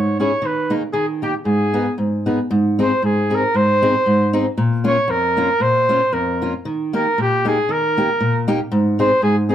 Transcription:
0.00 0.31 G#2 medium
0.00 0.19 C#5 medium
0.19 0.31 C#4 medium
0.19 0.31 E4 soft
0.19 0.31 G#4 medium
0.19 0.48 C#5 medium
0.42 0.81 D#3 medium
0.46 0.73 B4 medium
0.70 0.81 A#3 medium
0.70 0.82 D#4 medium
0.70 0.81 G#4 medium
0.93 1.33 D#3 medium
0.93 1.06 G#4 medium
1.22 1.33 A#3 medium
1.22 1.33 D#4 medium
1.22 1.33 G4 medium
1.45 1.86 G#2 medium
1.45 1.95 G#4 medium
1.74 1.85 B3 medium
1.74 1.85 D#4 medium
1.74 1.85 G#4 medium
1.98 2.39 G#2 medium
2.26 2.38 B3 medium
2.26 2.38 D#4 medium
2.26 2.38 G#4 medium
2.51 2.91 G#2 medium
2.79 2.90 C4 medium
2.79 2.91 D#4 medium
2.79 2.91 G#4 medium
2.79 3.04 C5 loud
3.02 3.43 G#2 medium
3.02 3.36 G#4 medium
3.30 3.42 C4 medium
3.30 3.42 D#4 medium
3.30 3.42 G#4 medium
3.35 3.57 A#4 medium
3.54 3.94 G#2 medium
3.54 4.35 C5 loud
3.82 3.93 C4 medium
3.82 3.94 D#4 medium
3.82 3.94 G#4 medium
4.06 4.46 G#2 medium
4.33 4.45 C4 medium
4.33 4.45 D#4 medium
4.33 4.45 G#4 medium
4.58 4.97 A#2 medium
4.84 4.96 A#3 medium
4.84 4.96 C#4 medium
4.84 4.96 F4 medium
4.84 5.12 C#5 loud
5.08 5.48 F2 medium
5.08 5.63 A#4 medium
5.37 5.48 A#3 medium
5.37 5.48 C#4 medium
5.37 5.49 F4 medium
5.60 6.00 A#2 medium
5.60 6.15 C5 loud
5.89 6.00 A#3 medium
5.89 6.00 C#4 medium
5.89 6.00 F4 medium
6.13 6.53 F2 medium
6.13 6.54 A#4 medium
6.42 6.52 A#3 medium
6.42 6.53 C#4 soft
6.42 6.53 F4 medium
6.65 7.06 D#3 medium
6.93 7.05 A#3 medium
6.93 7.05 D#4 soft
6.93 7.05 G4 medium
6.93 7.17 A#4 medium
7.18 7.58 A#2 medium
7.18 7.46 G4 medium
7.45 7.56 A#3 medium
7.45 7.57 D#4 medium
7.45 7.57 G4 medium
7.45 7.73 G#4 medium
7.69 8.08 D#3 medium
7.69 8.49 A#4 medium
7.97 8.08 A#3 medium
7.97 8.08 D#4 medium
7.97 8.08 G4 medium
8.21 8.59 A#2 medium
8.48 8.59 A#3 medium
8.48 8.59 D#4 medium
8.48 8.59 G4 loud
8.72 9.10 G#2 medium
8.99 9.09 C4 medium
8.99 9.10 D#4 medium
8.99 9.10 G#4 medium
8.99 9.21 C5 medium
9.22 9.55 G#2 medium
9.22 9.35 G#4 medium
9.49 9.55 C4 medium
9.49 9.55 D#4 medium
9.49 9.55 G#4 medium

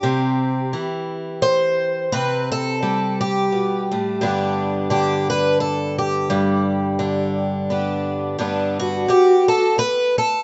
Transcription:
0.00 0.73 C3 medium
0.00 2.11 G4 medium
0.73 2.09 E3 medium
1.42 2.12 C5 loud
2.12 3.52 C3 medium
2.12 2.51 B4 loud
2.52 3.20 A4 medium
2.82 4.22 G3 medium
3.21 4.21 G4 medium
3.52 3.91 B2 medium
3.91 4.22 A2 medium
4.21 6.29 G2 medium
4.21 4.89 D3 soft
4.21 7.70 B3 medium
4.21 7.70 D4 medium
4.21 4.91 G4 soft
4.90 6.98 D3 medium
4.90 5.29 G4 medium
5.30 5.60 B4 medium
5.60 5.98 A4 medium
5.98 7.70 G4 medium
6.30 8.35 G2 medium
6.99 8.38 D3 medium
7.70 8.36 B3 soft
7.70 8.36 D4 soft
7.70 8.37 G4 soft
8.38 9.08 G2 medium
8.38 9.07 D3 soft
8.38 10.44 B3 soft
8.38 8.79 D4 medium
8.80 9.79 F#4 medium
9.08 9.48 G4 medium
9.08 muted twelve-string acoustic guitar stroke medium
9.48 9.78 A4 medium
9.78 10.18 B4 loud
9.78 muted twelve-string acoustic guitar stroke medium
10.18 10.44 A4 medium

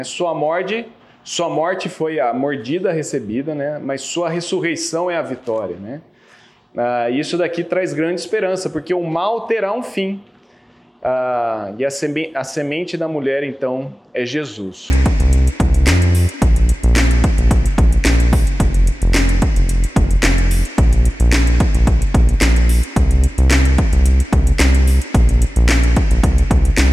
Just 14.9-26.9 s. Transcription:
14.90 15.05 C2 medium
14.90 closed hi-hat medium
15.06 kick loud
15.06 closed hi-hat medium
15.20 15.49 C2 medium
15.20 closed hi-hat medium
15.33 closed hi-hat loud
15.47 closed hi-hat medium
15.60 15.89 C2 loud
15.60 kick loud
15.60 closed hi-hat medium
15.74 closed hi-hat medium
15.87 16.27 F2 loud
15.87 snare medium
15.87 clap loud
15.87 closed hi-hat loud
16.02 closed hi-hat soft
16.15 open hi-hat medium
16.29 closed hi-hat medium
16.42 16.72 A#1 loud
16.42 kick loud
16.42 closed hi-hat medium
16.56 closed hi-hat medium
16.69 closed hi-hat medium
16.83 17.23 A#1 medium
16.83 closed hi-hat medium
16.96 snare medium
16.96 clap loud
16.96 closed hi-hat medium
17.11 closed hi-hat medium
17.24 kick medium
17.24 closed hi-hat medium
17.38 17.67 A#1 medium
17.38 closed hi-hat medium
17.51 kick loud
17.51 closed hi-hat medium
17.66 closed hi-hat medium
17.78 17.98 A#1 loud
17.78 kick loud
17.78 closed hi-hat medium
17.92 closed hi-hat medium
18.05 18.45 A#1 loud
18.05 snare medium
18.05 clap loud
18.05 closed hi-hat loud
18.20 closed hi-hat soft
18.33 kick medium
18.33 open hi-hat medium
18.47 closed hi-hat medium
18.60 18.90 F1 loud
18.60 kick medium
18.60 closed hi-hat medium
18.74 closed hi-hat medium
18.87 closed hi-hat medium
19.02 19.41 F1 medium
19.02 closed hi-hat medium
19.14 snare medium
19.14 clap loud
19.14 closed hi-hat medium
19.29 closed hi-hat medium
19.42 kick medium
19.42 closed hi-hat medium
19.56 19.85 F1 medium
19.56 closed hi-hat medium
19.69 closed hi-hat medium
19.84 closed hi-hat medium
19.96 20.16 F1 medium
19.96 kick medium
19.96 closed hi-hat medium
20.11 closed hi-hat medium
20.23 20.63 F1 medium
20.23 snare medium
20.23 clap loud
20.23 closed hi-hat loud
20.38 closed hi-hat medium
20.51 open hi-hat medium
20.65 closed hi-hat medium
20.78 21.08 A#1 loud
20.78 kick medium
20.78 closed hi-hat medium
20.93 closed hi-hat medium
21.05 closed hi-hat medium
21.20 21.59 A#1 medium
21.20 closed hi-hat medium
21.32 snare medium
21.32 clap loud
21.32 closed hi-hat medium
21.47 closed hi-hat medium
21.60 kick medium
21.60 closed hi-hat medium
21.74 22.03 A#1 medium
21.74 closed hi-hat medium
21.87 kick loud
21.87 closed hi-hat loud
22.02 closed hi-hat medium
22.14 22.34 A#1 medium
22.14 kick loud
22.14 closed hi-hat medium
22.29 closed hi-hat medium
22.41 22.81 A#1 loud
22.41 snare medium
22.41 clap loud
22.41 closed hi-hat loud
22.56 closed hi-hat soft
22.69 open hi-hat medium
22.83 closed hi-hat medium
22.96 23.27 C2 loud
22.96 kick loud
22.96 closed hi-hat medium
23.11 closed hi-hat medium
23.24 closed hi-hat medium
23.38 23.78 C2 medium
23.38 closed hi-hat medium
23.51 snare medium
23.51 clap loud
23.51 closed hi-hat medium
23.65 closed hi-hat medium
23.78 kick medium
23.78 closed hi-hat medium
23.93 24.22 C2 medium
23.93 closed hi-hat medium
24.05 closed hi-hat medium
24.20 closed hi-hat medium
24.33 24.52 C2 medium
24.33 kick loud
24.33 closed hi-hat medium
24.47 closed hi-hat medium
24.59 25.00 C2 loud
24.59 snare medium
24.59 clap loud
24.59 closed hi-hat loud
24.75 closed hi-hat medium
24.87 open hi-hat medium
25.02 closed hi-hat medium
25.14 25.45 A#1 medium
25.14 kick medium
25.14 closed hi-hat medium
25.29 closed hi-hat medium
25.42 closed hi-hat medium
25.56 25.96 A#1 medium
25.56 closed hi-hat medium
25.69 snare medium
25.69 clap loud
25.69 closed hi-hat medium
25.83 closed hi-hat medium
25.96 kick medium
25.96 closed hi-hat medium
26.11 26.20 A#1 medium
26.11 closed hi-hat medium
26.23 26.43 C2 loud
26.23 kick loud
26.23 closed hi-hat medium
26.38 closed hi-hat medium
26.51 26.71 C2 medium
26.51 kick loud
26.51 closed hi-hat medium
26.65 closed hi-hat medium
26.77 26.92 C2 loud
26.77 snare medium
26.77 clap loud
26.77 closed hi-hat loud

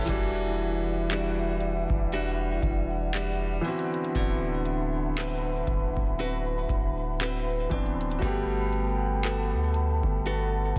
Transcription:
0.00 1.10 G3 medium
0.00 0.20 C#4 medium
0.00 0.36 E4 medium
0.00 1.11 E4 medium
0.00 0.35 A4 medium
0.00 0.10 C#5 medium
0.00 0.10 E5 medium
0.05 1.87 E1 loud
0.05 3.59 E3 medium
0.05 3.64 E3 medium
0.05 3.60 G3 medium
0.05 3.61 E4 medium
0.05 3.61 D5 medium
0.05 3.61 E5 medium
0.05 7.90 F#5 medium
0.05 kick loud
0.05 closed hi-hat medium
0.05 crash loud
0.09 3.61 D4 medium
0.09 3.62 F#4 medium
0.59 closed hi-hat medium
1.10 2.11 G3 medium
1.10 2.12 D4 medium
1.10 2.13 F#4 medium
1.10 clap loud
1.10 closed hi-hat medium
1.60 closed hi-hat medium
1.90 2.60 E1 loud
1.90 kick loud
2.12 3.13 G3 medium
2.12 3.14 D4 medium
2.12 3.15 F#4 medium
2.12 closed hi-hat medium
2.63 3.60 E1 loud
2.63 kick medium
2.63 closed hi-hat medium
3.13 3.76 G3 medium
3.13 5.17 D4 medium
3.13 5.17 F#4 medium
3.13 clap loud
3.13 closed hi-hat medium
3.61 4.15 D3 medium
3.61 7.66 E3 medium
3.61 7.67 B3 medium
3.61 8.18 D4 medium
3.61 7.98 B4 medium
3.61 7.95 E5 medium
3.61 10.79 B5 medium
3.61 closed hi-hat medium
3.66 7.68 C4 medium
3.66 7.69 F#4 medium
3.79 closed hi-hat medium
3.94 closed hi-hat medium
4.04 closed hi-hat medium
4.15 5.64 D1 loud
4.15 8.22 D3 medium
4.15 kick loud
4.15 closed hi-hat medium
4.65 closed hi-hat medium
5.17 6.18 C4 medium
5.17 6.19 F#4 medium
5.17 6.20 B4 medium
5.17 clap loud
5.17 closed hi-hat medium
5.67 5.96 D1 loud
5.67 kick loud
5.67 closed hi-hat medium
5.97 6.66 D1 loud
5.97 kick loud
6.19 7.19 C4 medium
6.19 7.21 F#4 medium
6.19 7.21 B4 medium
6.19 closed hi-hat medium
6.69 7.67 D1 loud
6.69 kick loud
6.69 closed hi-hat medium
7.20 7.70 C4 medium
7.20 9.24 F#4 medium
7.20 9.25 B4 medium
7.20 clap loud
7.20 closed hi-hat medium
7.70 8.20 D1 loud
7.70 8.21 E3 medium
7.70 8.22 B3 medium
7.70 8.34 C4 medium
7.70 8.22 C4 medium
7.70 8.23 D4 medium
7.70 kick loud
7.70 closed hi-hat medium
7.86 closed hi-hat medium
8.01 closed hi-hat medium
8.11 closed hi-hat medium
8.19 9.55 G1 loud
8.19 10.79 G3 loud
8.19 10.79 A3 medium
8.19 10.79 F#4 medium
8.19 10.79 A4 medium
8.19 10.79 F#5 medium
8.19 10.79 A5 medium
8.19 kick loud
8.19 closed hi-hat medium
8.23 10.79 B3 medium
8.23 10.79 G4 medium
8.72 closed hi-hat medium
9.24 10.25 B3 medium
9.24 10.26 F#4 medium
9.24 10.25 A4 medium
9.24 clap loud
9.24 closed hi-hat medium
9.53 10.02 D2 loud
9.74 closed hi-hat medium
10.03 10.73 G1 loud
10.03 kick medium
10.26 10.79 B3 medium
10.26 10.79 F#4 medium
10.26 10.79 A4 medium
10.26 closed hi-hat medium

